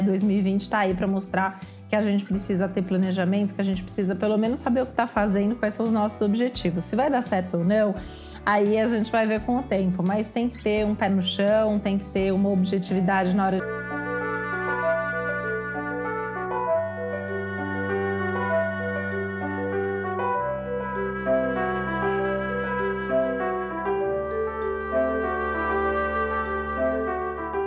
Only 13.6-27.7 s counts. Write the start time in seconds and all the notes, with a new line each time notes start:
Already playing: B1 D4
13.60 A4
13.91 D4 F#5
14.06 B4
14.21 A4
14.52 F#4
14.67 B4 A5
14.82 E5
15.12 B4
15.28 D5
15.44 A4
15.74 D4 F#5
15.90 B4
16.05 A4
16.35 F#4
16.51 B4 A5
16.66 G2 F#4 E5
16.97 B4
17.13 D5
17.28 G4
17.58 D4 F#5
17.74 B4
17.89 G4
18.20 F#4
18.34 B4 G5
18.49 E5
18.80 B4
18.96 D5
19.12 G4
19.41 D4 F#5
19.57 B4
19.72 G4
20.04 F#4
20.19 B4 G5
20.34 C2 E4 D5
20.66 B4
20.80 B4
20.96 G4
21.26 C4 E5
21.42 B4
21.56 F#4
21.87 E4
22.02 G4 F#5
22.18 D5
22.49 B4
22.64 B4
22.79 G4
23.09 C4 E5
23.25 B4
23.40 F#4
23.70 E4
23.85 G4 F#5
24.01 D2 G4 D5
24.31 A4
24.47 A4
24.62 G4
24.92 C4 E5
25.08 A4
25.23 F#4
25.54 E4
25.69 G4 F#5
25.85 D5
26.15 A4
26.31 A4
26.46 G4
26.77 C4 E5
26.92 A4
27.07 F#4
27.37 E4
27.53 G4 F#5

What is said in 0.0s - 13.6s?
2020 está aí para mostrar que a gente precisa ter planejamento, que a gente precisa pelo menos saber o que está fazendo, quais são os nossos objetivos. Se vai dar certo ou não, aí a gente vai ver com o tempo. Mas tem que ter um pé no chão, tem que ter uma objetividade na hora